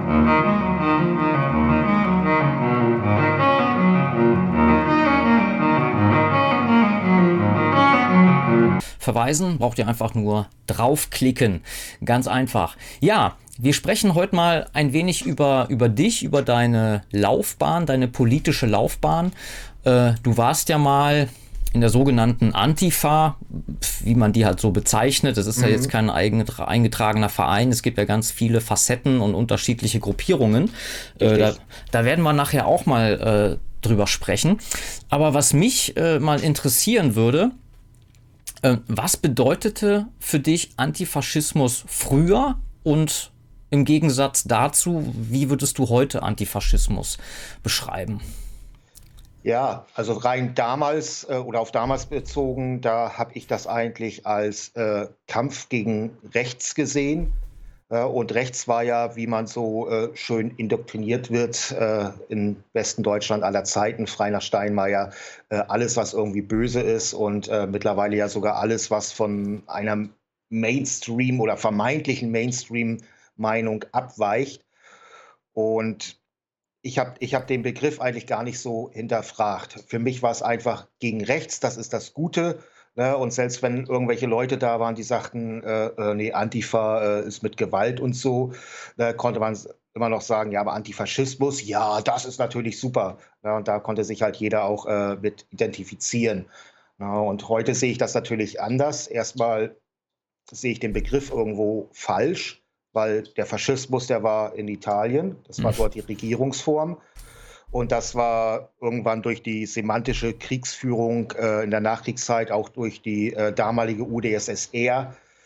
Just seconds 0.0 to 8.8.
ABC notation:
X:1
M:4/4
L:1/16
Q:1/4=83
K:Ebm
V:1 name="Cello" clef=bass
E,, E, A, G, E, F, E, D, E,, E, A, G, E, D, C, B,, | A,, E, D C G, D, B,, G,, E,, E, E D B, =G, E, C, | A,, E, D C B, A, G, F, A,, E, D C G, D, B,, G,, |]